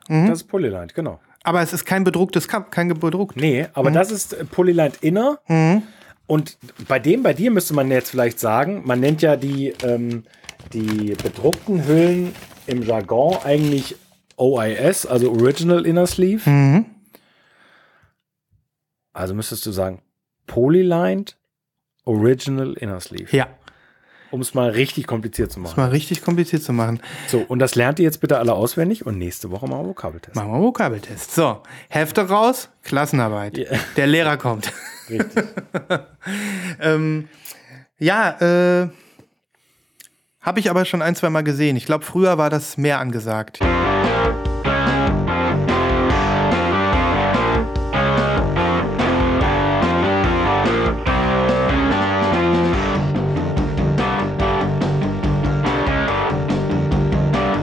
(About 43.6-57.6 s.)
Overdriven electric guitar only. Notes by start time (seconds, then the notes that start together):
43.63 F3 C4 F4
43.82 G2 D3 G3
44.04 A#2 F3 A#3
44.65 C#3 G#3 C#4
45.07 G2 D3
45.28 F3 C4 F4
45.48 G2 D3
45.68 F2 C3 F3
46.09 G2 D3 G3
46.51 F3 C4 F4
46.72 G3 D4 G4
46.92 F3 C4 F4
47.12 G2 D3 G3
47.33 A#2 F3 A#3
47.94 C#3 G#3 C#4
48.35 G2 D3
48.56 F3 C4 F4
48.78 G2 D3
48.99 F2 C3 F3
49.40 G2 D3 G3
49.81 F3 C4 F4
50.02 G3 D4 G4
50.23 F3 C4 F4
50.44 G2 D3 G3
50.64 A#2 F3 A#3
51.07 C3 G3 C4
51.69 C#3 G#3 C#4
51.90 G3 D4 G4
52.32 F3 C4 F4
52.73 G2 D3 G3
52.94 G2 D3
53.14 G2 D3
53.36 G2 D3
53.57 G2 D3
53.78 G2 D3
53.98 G2 D3 G3
54.19 G2 D3
54.39 G2 D3 G3
54.60 G2 D3
54.81 G2 D3
55.02 G2 D3
55.23 G2 D3
55.44 G2 D3
55.64 G2 D3 G3
55.85 C#3 G#3 C#4
56.06 G2 D3 G3
56.28 G2 D3
56.48 G2 D3
56.69 G2 D3
56.91 G2 D3
57.12 G2 D3
57.33 G2 D3 G3
57.54 G2 D3